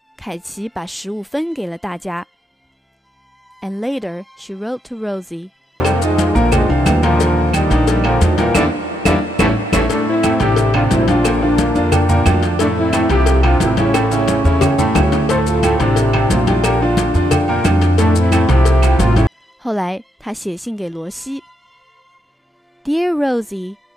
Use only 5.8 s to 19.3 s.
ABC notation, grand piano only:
X:1
M:4/4
L:1/8
Q:1/4=178
K:Dm
V:1 name="Grand piano"
[C,Cc] [_E,_EF]2 [B,,B,B] [D,DF] [D,Df]2 [B,,B,B] | [B,,B,B]2 [D,D_E] [_E,DE]2 [B,,B,B] [D,DE] [B,,B,B] | [B,DE] z2 [B,DE] z [A,^CE] z [A,CE] | [A,,A,A]2 [A,,A,A] [C,CD]2 [C,CD]2 [D,DF] |
[B,,B,B] [D,DF]2 [D,DF]2 [B,,B,B] [D,DF]2 | [A,,A,A]2 [A,,A,A] [C,F,C]2 [C,CF]2 [^C,^CE] | [A,,A,A] [^C,^CE]2 [C,CE]2 [A,,A,A] [C,CE]2 | [A,,A,A]2 [A,,A,A] [C,CD]2 [C,CD]2 [D,DF] |
[B,,B,B] [D,DF]2 [D,DF]2 [B,,B,B] [D,DF]2 | [A,,A,A]2 [A,,A,A] [C,F,C]2 [C,CF]2 [^C,^CE] |]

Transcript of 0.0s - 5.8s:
凯奇把食物分给了大家。And later she wrote to Rosie，